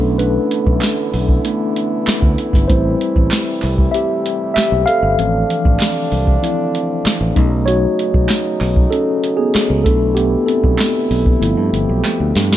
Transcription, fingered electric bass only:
0.00 0.37 B1 loud
0.67 0.79 B1 medium
1.14 1.38 B1 medium
2.07 muted fingered electric bass stroke soft
2.22 2.35 D2 medium
2.53 2.66 G1 medium
2.70 2.94 A1 loud
3.16 3.28 A1 medium
3.63 3.87 C2 medium
4.56 muted fingered electric bass stroke soft
4.72 4.84 B1 medium
5.03 5.15 G1 medium
5.18 5.43 A1 loud
5.65 5.77 A1 medium
6.12 6.36 C2 medium
7.05 muted fingered electric bass stroke soft
7.21 7.33 A1 medium
7.37 7.85 B1 loud
8.14 8.26 B1 medium
8.61 8.85 B1 medium
9.55 muted fingered electric bass stroke soft
9.70 9.86 C#2 medium
9.86 10.35 B1 medium
10.64 10.76 B1 medium
11.11 11.35 B1 medium
11.42 11.54 G1 loud
11.57 11.69 G2 medium
11.73 11.85 G1 medium
11.89 12.01 B1 loud
12.20 12.32 D2 medium
12.36 12.56 G2 loud

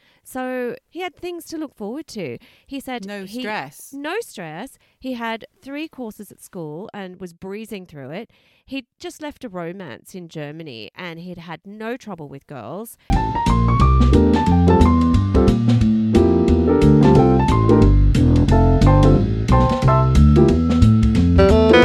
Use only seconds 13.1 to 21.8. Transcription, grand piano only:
13.16 13.35 A5 medium
13.35 13.47 A#5 medium
13.50 13.68 C6 medium
13.68 13.80 C#6 medium
13.81 13.93 D6 medium
14.12 14.31 A3 medium
14.12 14.32 D4 medium
14.12 14.32 G4 medium
14.12 14.32 A#4 medium
14.36 14.47 A5 medium
14.51 14.69 G5 medium
14.67 14.78 G3 medium
14.67 14.79 C4 medium
14.67 14.79 F4 soft
14.67 14.79 A4 medium
14.67 14.81 A5 medium
14.86 15.33 C6 medium
15.34 15.46 G3 medium
15.34 15.46 C4 medium
15.34 15.46 F4 medium
15.34 15.46 A4 medium
16.13 16.63 F3 medium
16.13 16.64 A#3 medium
16.13 16.64 E4 medium
16.13 16.64 G4 medium
16.68 16.99 D4 medium
16.68 17.00 G4 medium
16.68 16.99 A4 medium
16.68 17.00 A#4 medium
17.01 17.12 G3 medium
17.01 17.13 C4 medium
17.01 17.13 F4 medium
17.01 17.13 G4 medium
17.01 17.15 A5 medium
17.15 17.33 G3 medium
17.15 17.33 C4 medium
17.15 17.33 F4 medium
17.15 17.34 A4 medium
17.15 17.36 G5 medium
17.39 17.49 A5 medium
17.52 18.00 C6 medium
17.69 17.80 A3 medium
17.69 17.80 D4 medium
17.69 17.80 G4 medium
17.69 17.81 A#4 medium
18.51 18.81 A4 medium
18.51 18.81 E5 medium
18.51 18.81 F5 medium
18.51 18.81 A5 medium
18.86 19.04 C5 medium
18.86 19.04 G5 medium
18.86 19.04 A5 medium
18.86 19.04 C6 medium
19.03 19.14 G3 medium
19.03 19.14 C4 medium
19.03 19.14 F4 medium
19.03 19.15 A4 medium
19.52 19.81 C5 medium
19.52 19.81 G5 medium
19.52 19.82 A5 medium
19.52 19.81 C6 medium
19.88 19.98 E5 medium
19.88 19.99 A5 medium
19.88 19.98 C6 medium
19.88 19.98 E6 medium
20.36 20.47 F3 medium
20.36 20.47 A#3 medium
20.36 20.47 E4 medium
20.36 20.48 G4 medium
21.69 21.85 F3 medium
21.69 21.85 A#3 medium
21.69 21.85 E4 medium
21.69 21.85 A4 medium
21.69 21.85 C5 medium

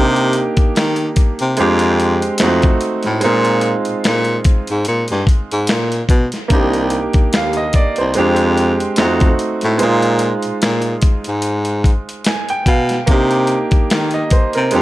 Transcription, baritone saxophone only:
0.00 0.44 C3 loud
0.58 0.65 D#3 soft
0.77 1.09 D#3 medium
1.41 1.55 C3 medium
1.59 2.23 F2 loud
2.41 2.73 F2 medium
3.06 3.19 A2 medium
3.24 3.74 A#2 loud
3.88 3.95 A#2 soft
4.07 4.38 A#2 medium
4.70 4.84 G#2 medium
4.88 5.05 A#2 medium
5.11 5.25 G2 medium
5.52 5.66 G#2 medium
5.71 6.02 A#2 medium
6.10 6.28 B2 medium
6.51 7.02 C2 loud
7.15 7.22 D#2 soft
7.36 7.67 D#2 medium
7.99 8.13 C2 medium
8.18 8.81 F2 loud
9.00 9.31 F2 medium
9.64 9.77 A2 medium
9.82 10.32 A#2 loud
10.46 10.52 A#2 soft
10.64 10.95 A#2 loud
11.28 11.92 G#2 medium
12.67 12.99 B2 loud
13.09 13.59 C3 loud
13.73 13.80 D#3 soft
13.92 14.24 D#3 medium
14.56 14.70 C3 medium
14.74 14.81 F2 loud

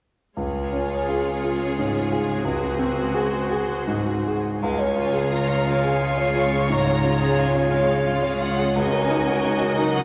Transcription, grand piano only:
0.37 2.39 C#2 soft
0.73 1.29 C#4 soft
1.09 1.40 F4 soft
1.09 1.40 G#4 soft
1.44 1.74 F4 soft
1.44 1.74 G#4 soft
1.79 2.31 G#2 soft
2.11 2.41 F4 soft
2.11 2.42 G#4 soft
2.45 4.59 C#2 soft
2.79 3.36 C4 soft
3.14 3.46 F#4 soft
3.14 3.47 G#4 soft
3.50 3.83 F#4 soft
3.50 3.84 G#4 soft
3.87 4.48 G#2 soft
4.27 4.59 F#4 soft
4.27 4.60 G#4 soft
4.63 6.68 C#2 soft
4.79 5.07 C#5 soft
4.96 5.25 F4 soft
5.13 5.42 G#4 soft
5.32 5.61 F4 soft
5.49 5.78 C#5 soft
5.67 5.96 F4 soft
5.84 6.13 G#4 soft
6.01 6.30 F4 soft
6.18 6.47 C#5 soft
6.35 6.64 F4 soft
6.53 6.81 G#4 soft
6.69 6.98 G#2 soft
6.86 7.14 C#5 soft
7.03 7.31 F4 soft
7.20 7.48 G#4 soft
7.38 7.66 F4 soft
7.55 7.83 C#5 soft
7.72 8.00 F4 soft
7.88 8.17 G#4 soft
8.07 8.35 F4 soft
8.23 8.51 C#5 soft
8.41 8.69 F4 soft
8.59 8.76 G#4 soft
8.76 10.05 C#2 soft
8.93 9.21 A#4 soft
9.10 9.38 D#4 soft
9.27 9.55 F#4 soft
9.45 9.72 D#4 soft
9.61 9.89 A#4 soft
9.78 10.05 D#4 soft
9.96 10.05 F#4 soft

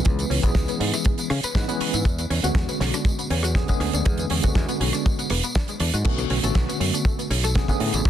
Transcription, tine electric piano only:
0.00 0.40 E3 medium
0.00 0.40 G#3 medium
0.00 0.40 B3 medium
0.00 0.41 C#4 medium
0.00 0.41 B4 medium
0.42 1.27 E3 medium
0.42 1.27 G#3 medium
0.42 1.27 B3 medium
0.42 1.28 C#4 medium
0.42 1.28 G#4 loud
1.55 1.66 E3 loud
1.55 1.66 G#3 medium
1.55 1.66 B3 medium
1.55 1.66 C#4 medium
1.55 1.67 B4 loud
1.68 2.04 E3 medium
1.68 2.04 G#3 medium
1.68 2.04 B3 medium
1.68 2.04 C#4 medium
1.68 2.04 B4 medium
2.43 3.27 D3 medium
2.43 3.27 G#3 medium
2.43 3.27 B3 medium
2.43 3.28 C#4 medium
2.43 3.28 F#4 loud
3.55 3.66 D3 loud
3.55 3.66 G#3 medium
3.55 3.66 B3 medium
3.55 3.67 C#4 medium
3.55 3.67 G#4 loud
3.68 4.40 D3 medium
3.68 4.40 G#3 medium
3.68 4.40 B3 medium
3.68 4.41 C#4 medium
3.68 4.41 G#4 medium
4.42 5.27 D3 medium
4.42 5.27 G#3 medium
4.42 5.27 B3 medium
4.42 5.28 C#4 medium
4.42 5.28 F#4 loud
6.04 6.38 D3 loud
6.04 6.38 A3 medium
6.04 6.38 B3 medium
6.04 6.38 C#4 medium
6.04 6.38 F#4 loud
6.42 7.27 D3 medium
6.42 7.27 A3 medium
6.42 7.27 B3 medium
6.42 7.28 C#4 medium
6.42 7.28 F#4 loud
7.55 7.66 D3 medium
7.55 7.66 A3 medium
7.55 7.66 B3 medium
7.55 7.66 C#4 medium
7.55 7.67 G#4 loud
7.68 8.10 D3 medium
7.68 8.10 A3 medium
7.68 8.10 B3 medium
7.68 8.10 C#4 medium
7.68 8.10 G#4 medium

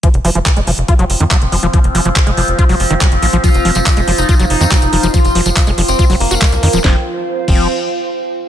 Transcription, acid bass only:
0.03 0.09 F3 loud
0.25 0.30 F3 loud
0.35 0.39 F3 loud
0.57 0.60 G#3 medium
0.67 0.71 F3 medium
0.88 0.94 F4 loud
0.99 1.05 F#3 loud
1.20 1.24 D#3 loud
1.31 1.37 F#3 medium
1.52 1.56 F3 medium
1.63 1.67 F3 loud
1.74 1.79 F3 loud
1.95 2.01 F3 loud
2.05 2.09 F3 loud
2.27 2.31 G#3 medium
2.37 2.41 F3 medium
2.59 2.64 F4 loud
2.69 2.75 F#3 loud
2.91 2.94 D#3 loud
3.01 3.07 F#3 medium
3.22 3.26 F3 medium
3.33 3.37 F3 loud
3.44 3.50 F3 loud
3.65 3.71 F3 loud
3.76 3.80 F3 loud
3.97 4.01 G#3 medium
4.08 4.11 F3 medium
4.29 4.35 F4 loud
4.39 4.45 F#3 loud
4.61 4.65 D#3 loud
4.71 4.77 F#3 medium
4.93 4.97 F3 medium
5.03 5.07 F3 loud
5.14 5.20 F3 loud
5.35 5.41 F3 loud
5.46 5.50 F3 loud
5.67 5.71 G#3 medium
5.78 5.82 F3 medium
5.99 6.05 F4 medium
6.10 6.15 F#3 loud
6.31 6.35 F#4 medium
6.42 6.45 G#3 loud
6.63 6.69 D#3 medium
6.74 6.79 F3 loud
6.84 6.96 F3 medium
7.48 7.68 F3 medium

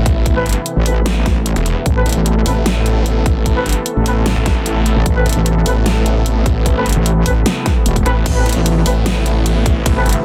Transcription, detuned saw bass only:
0.06 0.44 A1 loud
0.46 0.54 G1 loud
1.56 1.74 E1 loud
2.06 2.14 A1 medium
2.46 2.84 A1 medium
2.86 3.24 A1 medium
3.26 3.64 A1 loud
3.66 3.74 G1 medium
4.36 4.94 A1 loud
5.26 5.35 A1 medium
5.66 6.04 A1 medium
6.06 6.44 A1 loud
6.46 6.84 A1 loud
6.86 6.95 G1 medium
8.06 8.24 A1 loud
8.46 8.54 A1 medium
8.86 9.24 A1 medium
9.26 9.64 A1 loud
9.66 10.04 A1 loud
10.06 10.14 G1 medium

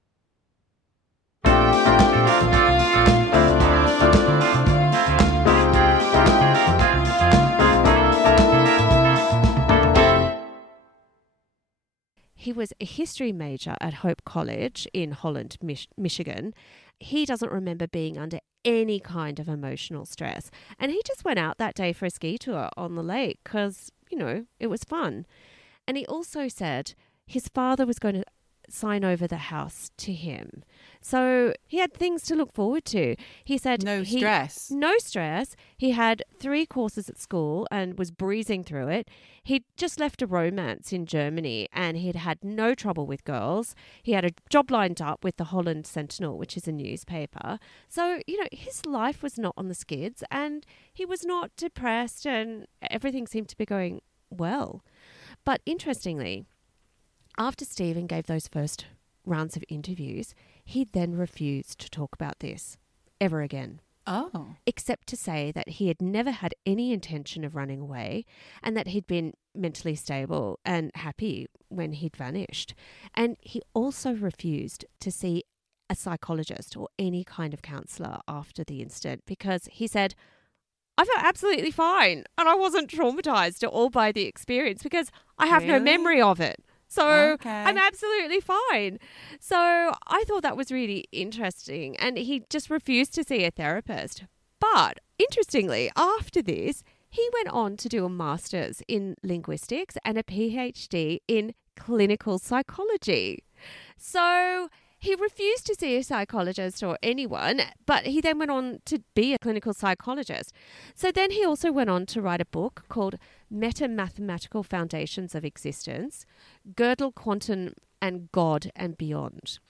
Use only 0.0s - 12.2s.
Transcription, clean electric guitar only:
1.45 1.70 C4 medium
1.45 1.71 D4 medium
1.45 1.71 A4 medium
1.72 muted clean electric guitar stroke soft
1.86 1.97 C4 medium
1.86 1.98 D4 medium
1.86 1.97 A#4 medium
2.12 2.24 C4 soft
2.12 2.25 D4 medium
2.12 2.24 A4 medium
2.25 2.42 C4 medium
2.25 2.40 D4 medium
2.25 2.40 A#4 medium
2.40 muted clean electric guitar stroke medium
2.52 2.68 C4 medium
2.52 2.67 D4 medium
2.52 2.66 A4 medium
2.67 muted clean electric guitar stroke soft
2.79 muted clean electric guitar stroke soft
2.93 3.05 C4 medium
2.93 3.05 D4 medium
2.93 3.05 A4 medium
3.21 muted clean electric guitar stroke soft
3.32 3.49 F3 medium
3.32 3.47 C4 medium
3.32 3.46 E4 medium
3.47 muted clean electric guitar stroke soft
3.60 3.85 F3 medium
3.60 3.85 C4 medium
3.60 3.85 E4 medium
3.87 muted clean electric guitar stroke soft
4.01 4.12 F3 medium
4.01 4.12 C4 medium
4.01 4.12 F4 medium
4.28 4.39 F3 soft
4.28 4.39 C4 soft
4.28 4.39 E4 medium
4.40 4.56 F3 medium
4.40 4.54 C4 medium
4.40 4.54 F4 medium
4.55 muted clean electric guitar stroke soft
4.68 muted clean electric guitar stroke soft
4.80 muted clean electric guitar stroke soft
4.93 5.09 F3 medium
4.93 5.08 C4 medium
4.93 5.08 E4 medium
5.09 5.20 F3 soft
5.09 5.20 C4 soft
5.09 5.19 E4 medium
5.35 muted clean electric guitar stroke soft
5.47 5.67 C4 medium
5.47 5.61 F4 medium
5.47 5.60 G#4 medium
5.61 muted clean electric guitar stroke soft
5.74 5.98 C4 medium
5.74 5.98 F4 medium
5.74 5.99 G#4 medium
6.00 muted clean electric guitar stroke soft
6.15 6.26 C4 soft
6.15 6.26 F4 medium
6.15 6.25 A#4 medium
6.27 muted clean electric guitar stroke soft
6.41 6.52 C4 soft
6.41 6.52 F4 soft
6.41 6.52 G#4 medium
6.54 6.69 C4 medium
6.54 6.68 F4 medium
6.54 6.68 A#4 loud
6.68 muted clean electric guitar stroke soft
6.80 6.95 C4 medium
6.80 6.94 F4 medium
6.80 6.93 G#4 medium
6.94 muted clean electric guitar stroke soft
7.06 muted clean electric guitar stroke soft
7.21 7.32 C4 soft
7.21 7.32 F4 soft
7.21 7.31 G#4 medium
7.47 muted clean electric guitar stroke soft
7.59 7.75 C4 medium
7.59 7.73 F4 medium
7.59 7.72 G#4 medium
7.73 muted clean electric guitar stroke soft
7.85 8.10 A#3 medium
7.85 8.10 E4 medium
7.85 8.11 A4 medium
8.12 muted clean electric guitar stroke soft
8.25 8.37 A#3 medium
8.25 8.37 E4 medium
8.25 8.37 A#4 medium
8.38 muted clean electric guitar stroke soft
8.52 8.63 A#3 soft
8.52 8.63 E4 medium
8.52 8.63 A4 medium
8.64 8.80 A#3 medium
8.64 8.79 E4 medium
8.64 8.78 A#4 medium
8.79 muted clean electric guitar stroke medium
8.91 muted clean electric guitar stroke soft
9.05 9.16 A#3 medium
9.05 9.16 E4 medium
9.05 9.17 A4 medium
9.17 muted clean electric guitar stroke soft
9.31 muted clean electric guitar stroke soft
9.57 muted clean electric guitar stroke soft
9.69 9.85 A#3 medium
9.69 9.83 E4 medium
9.69 9.83 A4 medium
9.84 muted clean electric guitar stroke soft
9.96 10.13 C4 medium
9.96 10.13 E4 medium
9.96 10.14 A4 medium

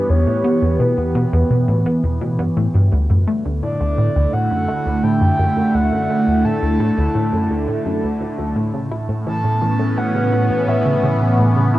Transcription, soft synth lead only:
0.00 0.11 B4 medium
0.09 0.82 C#5 loud
0.80 1.86 B4 medium
3.62 4.34 D5 medium
4.33 5.05 F#5 loud
5.03 5.76 G5 loud
5.74 6.46 F#5 loud
6.45 7.51 A5 loud
9.28 9.99 A5 loud
9.98 10.70 F#5 loud
10.68 11.39 E5 medium

